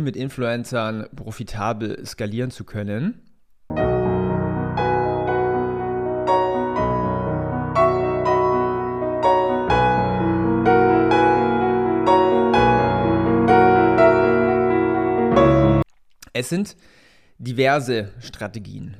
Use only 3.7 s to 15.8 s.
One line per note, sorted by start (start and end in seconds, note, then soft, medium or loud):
3.70 3.81 D#2 soft
3.70 3.81 D#3 soft
3.70 3.81 B3 soft
3.70 3.82 D#4 soft
3.70 3.81 G#4 soft
3.70 3.81 B4 soft
3.77 6.76 B1 medium
3.77 4.76 F#4 medium
3.77 4.79 D#5 medium
4.05 4.45 F#2 soft
4.29 4.70 D#3 soft
4.55 4.95 B3 soft
4.77 5.20 F#4 soft
4.77 5.26 B4 medium
4.77 5.29 G#5 medium
5.05 5.45 D#4 soft
5.27 5.70 F#4 medium
5.27 6.25 B4 medium
5.27 6.29 F#5 medium
5.54 5.94 B3 soft
5.79 6.20 F#4 soft
6.05 6.45 D#4 soft
6.27 6.70 F#4 soft
6.27 6.75 C#5 medium
6.27 6.79 A#5 medium
6.54 6.95 B3 medium
6.76 9.66 B1 medium
6.76 7.74 D#5 medium
6.76 7.77 B5 medium
7.03 7.44 F#2 soft
7.27 7.68 D#3 soft
7.52 7.93 B3 soft
7.75 8.18 F#4 medium
7.75 8.23 E5 medium
7.75 8.26 C#6 loud
8.03 8.42 D#4 medium
8.25 8.67 F#4 medium
8.25 9.21 D#5 medium
8.25 9.24 B5 medium
8.53 8.92 B3 soft
8.77 9.16 F#4 soft
9.02 9.40 D#4 medium
9.23 9.64 F#4 medium
9.23 9.69 C#5 medium
9.23 9.72 A#5 loud
9.49 9.73 B3 medium
9.68 12.48 B1 medium
9.68 10.63 B4 medium
9.68 10.66 G#5 loud
9.97 10.35 F#2 medium
10.20 10.58 E3 medium
10.44 10.81 A#3 soft
10.66 11.05 F#4 medium
10.66 11.10 A#4 medium
10.66 11.13 F#5 loud
10.90 11.27 E4 medium
11.11 11.50 F#4 medium
11.11 12.02 B4 medium
11.11 12.06 G#5 loud
11.37 11.74 A#3 medium
11.61 11.98 F#4 medium
11.86 12.22 E4 medium
12.07 12.46 F#4 medium
12.07 12.51 C#5 medium
12.07 12.54 A#5 loud
12.32 12.69 A#3 medium
12.54 15.37 B1 medium
12.54 13.46 B4 medium
12.54 13.50 G#5 loud
12.79 13.17 F#2 medium
13.04 13.41 E3 medium
13.26 13.64 A#3 medium
13.48 13.89 F#4 medium
13.48 13.94 A#4 medium
13.48 13.97 F#5 loud
13.75 14.13 E4 medium
13.98 14.37 F#4 medium
13.98 15.36 A#4 medium
13.98 15.40 E5 loud
14.23 14.61 A#3 medium
14.48 14.84 F#4 medium
14.70 15.08 E4 medium
14.94 15.32 F#4 medium
15.18 15.41 A#3 medium
15.32 15.82 C#2 medium
15.36 15.82 E4 medium
15.36 15.82 C#5 loud
15.63 15.82 G#2 medium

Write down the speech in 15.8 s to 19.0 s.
Es sind diverse Strategien.